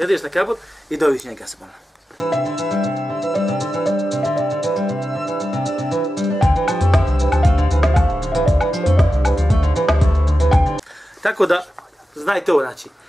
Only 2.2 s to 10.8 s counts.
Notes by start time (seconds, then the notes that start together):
Already playing: D4 G4 C5 F5 E6
2.20 E3
2.32 C3 E5, shaker
2.45 D3, shaker
2.58 E3, shaker
2.71 G3, shaker
2.84 C3, shaker
2.96 shaker
3.09 D3
3.22 E3, shaker
3.34 G3 D5, shaker
3.48 C3, shaker
3.60 D3, shaker
3.73 E3, shaker
3.86 G3 D5, shaker
3.99 shaker
4.11 C3, shaker
4.17 E5
4.23 D3 E5, shaker
4.36 C3 D5, shaker
4.50 D3, shaker
4.63 E3, shaker
4.76 G3, shaker
4.89 C3, shaker
5.02 shaker
5.15 D3
5.28 E3, shaker
5.40 G3, shaker
5.53 C3, shaker
5.66 D4, shaker
5.78 C3, shaker
5.91 E3, shaker
6.04 shaker
6.17 G3, shaker
6.30 D4
6.41 D2 D3 G5, kick, open hi-hat, shaker
6.56 E3, shaker
6.68 F3, low woodblock, shaker
6.81 F2 A3, open hi-hat, shaker
6.94 D3, kick, snare, open hi-hat, shaker
7.07 C2, shaker
7.20 E3, shaker
7.32 D2 F3, open hi-hat, low woodblock, shaker
7.37 F5
7.43 A3 F5, kick, open hi-hat, shaker
7.58 D3, shaker
7.71 D2 E3, shaker
7.83 F3, snare, shaker
7.94 A3 F5, kick, open hi-hat, low woodblock, shaker
8.09 D1, shaker
8.22 D3, shaker
8.32 E3 E5, open hi-hat, shaker
8.45 D2 D3 D5, kick, open hi-hat, shaker
8.60 E3, low woodblock, shaker
8.73 F3, shaker
8.83 F2 A3 C5, open hi-hat, shaker
8.97 D3 D5, kick, snare, open hi-hat, shaker
9.12 C2, shaker
9.25 E3, low woodblock, shaker
9.37 D2 F3, open hi-hat, shaker
9.50 A3, kick, open hi-hat, shaker
9.63 D3, shaker
9.76 E3, shaker
9.88 D2 F3, snare, low woodblock, shaker
10.01 A3, kick, open hi-hat, shaker
10.15 shaker
10.27 D3, shaker
10.40 E3, open hi-hat, shaker
10.51 D2 C3 G5, kick, open hi-hat, low woodblock, shaker
10.66 D3, shaker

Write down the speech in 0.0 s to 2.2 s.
Ideš na kabur i doviš njega subhanahu.